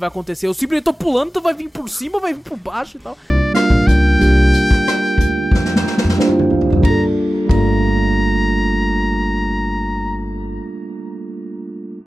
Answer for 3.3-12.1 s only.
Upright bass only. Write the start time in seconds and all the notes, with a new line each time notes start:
3.71 A#1
3.88 C#2
4.21 C2
5.19 D2
5.52 F2
6.04 F2
6.53 muted upright bass stroke
6.70 F2
6.84 G1
7.50 G1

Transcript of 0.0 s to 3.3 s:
vai acontecer. Eu simplesmente tô pulando, tu vai vir por cima, vai vir por baixo e tal.